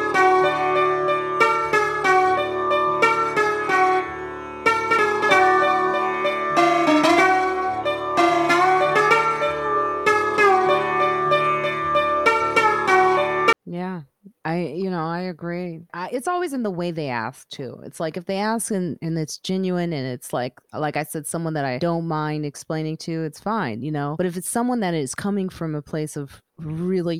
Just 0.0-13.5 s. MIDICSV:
0, 0, Header, 1, 3, 480
1, 0, Start_track
1, 0, Tempo, 645856
1, 73, Time_signature, 4, 2, 24, 8
1, 5352, Tempo, 628272
1, 10186, End_track
2, 0, Start_track
2, 0, Title_t, "Sitar"
2, 0, Program_c, 0, 104
2, 105, Note_on_c, 0, 66, 77
2, 323, Note_on_c, 0, 74, 38
2, 545, Note_off_c, 0, 74, 0
2, 561, Note_on_c, 0, 74, 34
2, 785, Note_off_c, 0, 74, 0
2, 786, Note_off_c, 0, 66, 0
2, 802, Note_on_c, 0, 74, 35
2, 1026, Note_off_c, 0, 74, 0
2, 1043, Note_on_c, 0, 69, 85
2, 1267, Note_off_c, 0, 69, 0
2, 1284, Note_on_c, 0, 68, 82
2, 1515, Note_off_c, 0, 68, 0
2, 1518, Note_on_c, 0, 66, 69
2, 1745, Note_off_c, 0, 66, 0
2, 1763, Note_on_c, 0, 74, 32
2, 1988, Note_off_c, 0, 74, 0
2, 2011, Note_on_c, 0, 74, 36
2, 2233, Note_off_c, 0, 74, 0
2, 2246, Note_on_c, 0, 69, 88
2, 2470, Note_off_c, 0, 69, 0
2, 2501, Note_on_c, 0, 68, 77
2, 2740, Note_off_c, 0, 68, 0
2, 2743, Note_on_c, 0, 66, 64
2, 2959, Note_off_c, 0, 66, 0
2, 3462, Note_on_c, 0, 69, 85
2, 3638, Note_off_c, 0, 69, 0
2, 3647, Note_on_c, 0, 69, 62
2, 3692, Note_off_c, 0, 69, 0
2, 3705, Note_on_c, 0, 68, 76
2, 3872, Note_off_c, 0, 68, 0
2, 3881, Note_on_c, 0, 68, 57
2, 3928, Note_off_c, 0, 68, 0
2, 3932, Note_on_c, 0, 74, 36
2, 3945, Note_on_c, 0, 66, 80
2, 4150, Note_off_c, 0, 74, 0
2, 4176, Note_on_c, 0, 74, 39
2, 4391, Note_off_c, 0, 74, 0
2, 4412, Note_on_c, 0, 74, 34
2, 4620, Note_off_c, 0, 66, 0
2, 4628, Note_off_c, 0, 74, 0
2, 4640, Note_on_c, 0, 74, 37
2, 4861, Note_off_c, 0, 74, 0
2, 4880, Note_on_c, 0, 64, 80
2, 5101, Note_off_c, 0, 64, 0
2, 5104, Note_on_c, 0, 62, 67
2, 5225, Note_off_c, 0, 62, 0
2, 5228, Note_on_c, 0, 64, 81
2, 5336, Note_on_c, 0, 66, 91
2, 5352, Note_off_c, 0, 64, 0
2, 5799, Note_off_c, 0, 66, 0
2, 5850, Note_on_c, 0, 74, 35
2, 6070, Note_off_c, 0, 74, 0
2, 6093, Note_on_c, 0, 64, 82
2, 6336, Note_off_c, 0, 64, 0
2, 6338, Note_on_c, 0, 65, 87
2, 6452, Note_off_c, 0, 65, 0
2, 6452, Note_on_c, 0, 66, 87
2, 6578, Note_on_c, 0, 74, 37
2, 6688, Note_off_c, 0, 66, 0
2, 6691, Note_on_c, 0, 68, 83
2, 6796, Note_off_c, 0, 74, 0
2, 6804, Note_off_c, 0, 68, 0
2, 6808, Note_on_c, 0, 69, 102
2, 7041, Note_on_c, 0, 74, 35
2, 7228, Note_off_c, 0, 69, 0
2, 7228, Note_on_c, 0, 68, 102
2, 7268, Note_off_c, 0, 74, 0
2, 7535, Note_off_c, 0, 68, 0
2, 7538, Note_on_c, 0, 68, 84
2, 7757, Note_off_c, 0, 68, 0
2, 7780, Note_on_c, 0, 66, 88
2, 8014, Note_on_c, 0, 74, 41
2, 8234, Note_off_c, 0, 74, 0
2, 8252, Note_on_c, 0, 74, 39
2, 8462, Note_off_c, 0, 66, 0
2, 8473, Note_off_c, 0, 74, 0
2, 8492, Note_on_c, 0, 74, 42
2, 8712, Note_off_c, 0, 74, 0
2, 8741, Note_on_c, 0, 74, 37
2, 8955, Note_off_c, 0, 74, 0
2, 8978, Note_on_c, 0, 74, 36
2, 9193, Note_off_c, 0, 74, 0
2, 9216, Note_on_c, 0, 69, 101
2, 9445, Note_off_c, 0, 69, 0
2, 9448, Note_on_c, 0, 68, 96
2, 9684, Note_off_c, 0, 68, 0
2, 9687, Note_on_c, 0, 66, 81
2, 9903, Note_off_c, 0, 66, 0
2, 9911, Note_on_c, 0, 74, 39
2, 10133, Note_off_c, 0, 74, 0
2, 10148, Note_on_c, 0, 69, 94
2, 10186, Note_off_c, 0, 69, 0
2, 10186, End_track
3, 0, Start_track
3, 0, Title_t, "Tanpura"
3, 0, Program_c, 1, 104
3, 0, Note_on_c, 1, 38, 55
3, 0, Note_on_c, 1, 45, 56
3, 0, Note_on_c, 1, 50, 56
3, 299, Note_off_c, 1, 50, 0
3, 299, Note_on_c, 1, 50, 56
3, 756, Note_off_c, 1, 50, 0
3, 756, Note_on_c, 1, 50, 57
3, 1207, Note_off_c, 1, 38, 0
3, 1210, Note_on_c, 1, 38, 53
3, 1669, Note_off_c, 1, 45, 0
3, 1672, Note_on_c, 1, 45, 54
3, 2124, Note_off_c, 1, 50, 0
3, 2124, Note_on_c, 1, 50, 53
3, 2580, Note_off_c, 1, 50, 0
3, 2580, Note_on_c, 1, 50, 56
3, 3019, Note_off_c, 1, 38, 0
3, 3022, Note_on_c, 1, 38, 56
3, 3464, Note_off_c, 1, 45, 0
3, 3467, Note_on_c, 1, 45, 53
3, 3934, Note_off_c, 1, 45, 0
3, 3934, Note_on_c, 1, 45, 60
3, 4381, Note_off_c, 1, 50, 0
3, 4381, Note_on_c, 1, 50, 58
3, 4827, Note_off_c, 1, 50, 0
3, 4827, Note_on_c, 1, 50, 53
3, 5267, Note_off_c, 1, 38, 0
3, 5270, Note_on_c, 1, 38, 54
3, 5720, Note_off_c, 1, 45, 0
3, 5720, Note_on_c, 1, 45, 58
3, 6178, Note_off_c, 1, 50, 0
3, 6178, Note_on_c, 1, 50, 55
3, 6631, Note_off_c, 1, 50, 0
3, 6631, Note_on_c, 1, 50, 62
3, 7084, Note_off_c, 1, 38, 0
3, 7087, Note_on_c, 1, 38, 58
3, 7539, Note_off_c, 1, 45, 0
3, 7542, Note_on_c, 1, 45, 57
3, 7981, Note_off_c, 1, 50, 0
3, 7981, Note_on_c, 1, 50, 60
3, 8441, Note_off_c, 1, 50, 0
3, 8441, Note_on_c, 1, 50, 59
3, 8882, Note_off_c, 1, 38, 0
3, 8885, Note_on_c, 1, 38, 63
3, 9319, Note_off_c, 1, 45, 0
3, 9322, Note_on_c, 1, 45, 58
3, 9785, Note_off_c, 1, 50, 0
3, 9785, Note_on_c, 1, 50, 58
3, 10186, Note_off_c, 1, 38, 0
3, 10186, Note_off_c, 1, 45, 0
3, 10186, Note_off_c, 1, 50, 0
3, 10186, End_track
0, 0, End_of_file